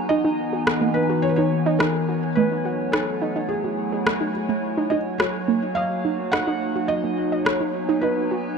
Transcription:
Already playing: F#3 B3 D#4 F#4 G#5 A#5
0.09 E3 D#4 D#5
0.25 D#4
0.53 F#4
0.67 cross-stick
0.81 A#3
0.94 B4
1.10 F#4 C#5
1.22 C#5
1.29 B4
1.36 D#4 C#5
1.66 D#4
1.79 D#4 A#4, cross-stick
2.09 F#4
2.35 F#3 A3 B4
2.65 F#4
2.75 A3
2.92 D#4 A4, cross-stick
3.22 D#4
3.36 D#4 E4
3.49 G#4
3.64 F#4
3.92 G#4
4.07 cross-stick
4.21 D#4
4.49 A3
4.63 F#3
4.77 D#4
4.90 D#4 D#5
5.06 D#4
5.18 A#3 F#4 C#5, cross-stick
5.48 A#3
5.65 F#4
5.75 D#5 F5
6.05 D#4
6.32 D#4 F#5, cross-stick
6.47 D#4
6.76 F#4
6.88 F#3 D#5
7.04 A#3
7.32 D#5
7.41 G#5
7.45 C#5, cross-stick
7.50 B3
7.60 D#4
7.89 D#4 A#5
8.01 D#4 B4
8.31 F#4

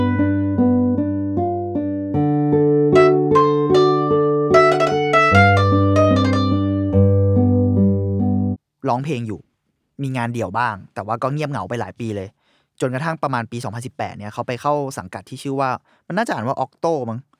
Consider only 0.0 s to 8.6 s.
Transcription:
Already playing: G2 B3 B4
0.19 D4
0.58 B3
0.98 D4
1.37 F4
1.75 D4
2.14 D3
2.52 A4
2.92 F#4 E5
3.31 A4
3.35 C5
3.70 F#4
3.74 D5
4.10 A4
4.50 F#4 E5
4.72 F#5
4.80 E5
4.87 F#5
4.91 A4
5.13 E5
5.31 G2 F5
5.57 D5
5.72 D4
5.96 D#5
6.11 C4
6.16 D5
6.24 C5
6.33 D5
6.51 D4
6.93 G2
7.36 B3
7.76 G3
8.19 B3

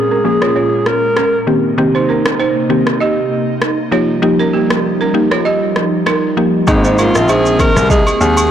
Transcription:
Already playing: A#2 G#3 C#4 G#4
0.11 C#4 A#4
0.24 F3 A#3 C#4 G#4
0.41 F4 C#5, cross-stick
0.56 F4 C#5
0.86 A#4, cross-stick
1.17 C#4 A#4, cross-stick
1.47 C3 D#3 A#3 C4 D#4 G4
1.78 D#3 A#3 C4 G4
1.95 D#4 C5
2.09 C#4 A#4
2.26 cross-stick
2.40 D#4 C5
2.69 D#3 A#3 C4 G4
2.87 cross-stick
3.00 G4 D#5
3.62 cross-stick
3.91 F3 G3 A#3 D#4 F4 G4 C#5
4.22 F3 A#3 D#4 G4
4.39 C#4 A#4
4.53 A#3 G4
4.70 cross-stick
5.01 C#4 A#4
5.14 F3 A#3 D#4 G4
5.31 F4 C#5, cross-stick
5.45 G4 D#5
5.76 cross-stick
6.06 D#4 A#4, cross-stick
6.37 F3 A#3 D#4 G4
6.67 G#1 D#3 G#3 A#3 C4 D#4 G#4, kick, high agogo, shaker
6.84 D#4 C5, shaker
6.98 C#4 F4 A#4, high agogo, shaker
7.15 A#1, cross-stick, shaker
7.29 D#4 G#4 C5, high agogo, low woodblock, shaker
7.46 shaker
7.59 D#3 A#3 C4 G#4 A#4, kick, high agogo, shaker
7.76 C2, cross-stick, shaker
7.90 G#4 D#5, kick, shaker
8.07 high agogo, shaker
8.21 D#2 G#4, shaker
8.37 high agogo, shaker

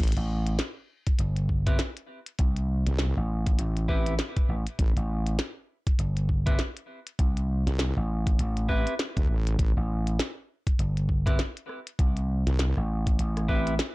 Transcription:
0.00 A1, closed hi-hat
0.08 closed hi-hat
0.12 closed hi-hat
0.16 A1, closed hi-hat
0.47 closed hi-hat
0.59 snare, closed hi-hat
1.07 kick, closed hi-hat
1.19 G1, closed hi-hat
1.36 closed hi-hat
1.49 kick
1.66 C4 E4 G4 B4, kick, closed hi-hat
1.79 snare, closed hi-hat
1.97 closed hi-hat
2.26 closed hi-hat
2.39 C2, kick, closed hi-hat
2.56 closed hi-hat
2.87 C2, snare, closed hi-hat
2.99 snare
3.17 A1
3.47 kick, closed hi-hat
3.59 A1, closed hi-hat
3.77 closed hi-hat
3.88 C4 E4 G4 B4, kick
4.06 closed hi-hat
4.19 snare, closed hi-hat
4.36 kick, closed hi-hat
4.49 A1
4.67 closed hi-hat
4.79 A1, kick, closed hi-hat
4.96 A1, closed hi-hat
5.27 closed hi-hat
5.39 snare, closed hi-hat
5.87 kick, closed hi-hat
5.99 G1, closed hi-hat
6.17 closed hi-hat
6.29 kick
6.46 C4 E4 G4 B4, kick, closed hi-hat
6.59 snare, closed hi-hat
6.77 closed hi-hat
7.07 closed hi-hat
7.19 C2, kick, closed hi-hat
7.37 closed hi-hat
7.67 C2, snare, closed hi-hat
7.79 snare, closed hi-hat
7.97 A1
8.27 kick, closed hi-hat
8.39 A1, closed hi-hat
8.57 closed hi-hat
8.69 C4 E4 G4 B4, kick
8.87 closed hi-hat
8.99 snare, closed hi-hat
9.17 D2, kick, closed hi-hat
9.29 A1
9.47 closed hi-hat
9.59 A1, kick, closed hi-hat
9.77 A1
10.07 closed hi-hat
10.19 snare, closed hi-hat
10.67 kick, closed hi-hat
10.79 G1, closed hi-hat
10.97 closed hi-hat
11.09 kick
11.26 C4 E4 G4 B4, kick, cross-stick, closed hi-hat
11.39 snare, closed hi-hat
11.57 closed hi-hat
11.69 cross-stick
11.87 closed hi-hat
11.99 C2, kick, closed hi-hat
12.17 closed hi-hat
12.47 C2, snare, closed hi-hat
12.59 snare, closed hi-hat
12.77 A1, cross-stick
13.07 kick, closed hi-hat
13.19 A1, closed hi-hat
13.37 cross-stick, closed hi-hat
13.48 C4 E4 G4 B4, kick
13.67 closed hi-hat
13.79 snare, closed hi-hat

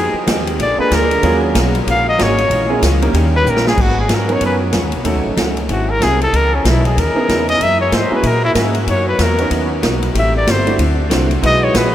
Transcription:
Already playing: F2 F3 G#3 D#4 G4 G#4
0.13 muted upright bass stroke
0.26 D#2 F3 G#3 C4 D#4 F4 G4, kick, snare, hi-hat pedal, ride
0.47 ride
0.58 A#1 A#2 D3 G#3 A#3 D4 F4 D5, kick, ride
0.78 G#3 A#3 D4 F4 G#4 B4, muted upright bass stroke
0.91 D2 A#2 G#3 D4 F4 A#4, kick, snare, hi-hat pedal, ride
1.11 ride
1.22 D#2 C#3 D#3 F#3 G#3 A#3 C#4 F4 F#4 G#4, kick, ride
1.54 B1 D#3 G#3 C#4 F#4, kick, snare, hi-hat pedal, ride
1.75 ride
1.87 A#1 D#3 G#3 C#4 F#4 F5, kick, ride
2.09 D#5
2.18 G#1 D#3 F#3 G#3 A#3 C#4 F4 F#4 G#4, kick, snare, hi-hat pedal, ride
2.23 C#5
2.38 ride
2.50 A#1 A#2 C#3 E3 G#3 A#3 C#4 E4, kick, ride
2.69 G#3 A#3 C#4 E4 G#4
2.81 C#2 A#2 E3 G#3 C#4, kick, snare, hi-hat pedal, ride
3.02 G3 A#3 C#4 D#4 A#4, ride
3.13 D#2 C#3 D#3 G3 A#3 C#4 D#4 G4, kick, ride
3.36 B4
3.45 A#1 D#3 A#3 C#4 G4, hi-hat pedal
3.50 A#4
3.57 snare
3.67 G#4, snare
3.76 G#1 G#2 C#3 F#3 B3 C#4 F#4 A#4, kick, crash
3.82 F#4
4.00 G#4
4.09 G#2 F#3 B3 C#4, kick, snare, hi-hat pedal, ride
4.14 A#4
4.28 F#3 B3 C#4 D#4 A#4, ride
4.33 C#5
4.40 F#2 G#2 F#3 B3 C#4, kick, ride
4.46 B4
4.72 E2 G#2 F#3 B3 C#4, kick, snare, hi-hat pedal, ride
4.83 D#2
4.92 B1, ride
5.04 D#2 D#3 F#3 A3 C#4 D#4 F#4 A4, kick, ride
5.15 C#2
5.26 A1
5.37 C#2 D#3 A3 C#4 F#4, kick, snare, hi-hat pedal, ride
5.57 ride
5.68 G#1 G#2 C3 F#3 G#3 C4 E4 F#4, kick, ride
5.90 A#4
6.00 C2 G#2 F#3 C4 D#4 E4 G#4 A#4, kick, snare, hi-hat pedal, ride
6.21 A4, ride
6.33 C#2 C#3 E3 B3 D#4 A#4 D#5, kick, ride
6.55 C#4
6.64 B1 C#3 E3 B3 D#4, kick, snare, hi-hat pedal, ride
6.68 E4
6.85 G#4, ride
6.96 D#2 C#3 E3 B3 D#4 A#4, kick, ride
7.15 B3 C#4 D#4 E4 G#4, muted upright bass stroke
7.28 E2 C#3 E3 B3 D#4, kick, snare, hi-hat pedal, ride
7.49 D#5, ride
7.59 F#2 F#3 G#3 A#3 E4 F#4 G#4 A#4 E5, kick, ride
7.81 C#5
7.91 G#2 F#3 A#3 E4 G#4 C5, kick, snare, hi-hat pedal, ride
8.11 A#3 C#4 E4 F#4 G#4 B4, muted upright bass stroke
8.23 A#2 F#3 A#3 E4 G#4 A#4, kick, ride
8.45 E4
8.55 G#2 F#3 A#3 C#4 E4 F#4 G#4, kick, snare, hi-hat pedal, ride
8.75 ride
8.87 F#2 B2 D#3 F#3 A#3 B3 D#4 C#5, kick, ride
9.08 B4
9.19 E2 B2 F#3 A#3 D#4 A#4, kick, snare, hi-hat pedal, ride
9.38 B3 C#4 D#4 F#4 A#4, ride
9.50 D#2 B2 F#3 A#3 D#4, kick, ride
9.82 B1 B2 F#3 A#3 D#4, kick, snare, hi-hat pedal, ride
10.02 ride
10.14 A1 A2 G3 A3 C4 E4 G4, kick, ride
10.19 E5
10.37 D5
10.46 G1 A2 G3 C4 E4, kick, snare, hi-hat pedal, ride
10.51 C5
10.66 A3 D4 E4 F#4 C5, ride
10.78 D2 D3 F#3 C4 D4 E4 F#4, kick, ride
11.10 C2 D3 F#3 A3 C4 D4 E4 F#4 C5, kick, snare, hi-hat pedal, ride
11.31 ride
11.42 B1 E3 G#3 D#4 E4 F#4 B4 D#5, kick, ride
11.46 D#5
11.64 C#5
11.74 A#1 E3 G#3 D#4 F#4 B4, kick, snare, hi-hat pedal, ride

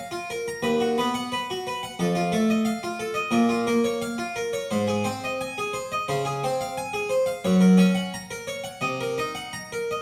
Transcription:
Already playing: F5
0.11 F4
0.30 A#4
0.48 A#5
0.63 D#2 B4
0.80 F#4
0.98 B3 B4
1.14 F#5
1.32 B4
1.50 F#4
1.67 B4
1.83 F#5
1.99 F2 A4
2.15 F4
2.32 A3 A4
2.50 D#5
2.65 F5
2.83 F4
3.00 A4
3.14 D#5
3.31 A#2 A#4
3.49 F4
3.67 A#3 A#4
3.84 C#5
4.02 F5
4.18 F4
4.36 A#4
4.53 C#5
4.71 G#2 C5
4.88 G#4
5.04 C4 C5
5.24 D#5
5.41 G#5
5.58 G#4
5.73 C5
5.92 D#5
6.08 C#3 C5
6.25 G#4
6.43 C4 C5
6.61 F5
6.77 G#5
6.93 G#4
7.09 C5
7.26 F5
7.44 F#2 C#5
7.61 A#4
7.77 C#4 C#5
7.95 F#5
8.14 A#5
8.31 A#4
8.47 C#5
8.64 F#5
8.81 C3 D#5
9.01 A#4
9.18 D#4 D#5
9.35 F#5
9.53 A#5
9.72 A#4
9.91 D#5

